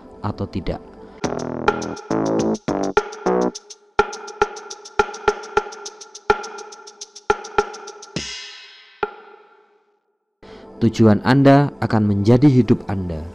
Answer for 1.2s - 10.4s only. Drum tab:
CC |----------------|----------------|----------------|x---------------|
SH |xx-xxxxxxxxxxxxx|xx-xxxxxxxxxxxxx|xxxxxxxxxxxxxxxx|----------------|
SD |---r--------r---|---r--r---r-r-r-|---r------r-r---|------r---------|
BD |o-------o-o-----|----------------|----------------|o---------------|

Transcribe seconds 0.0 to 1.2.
atau tidak?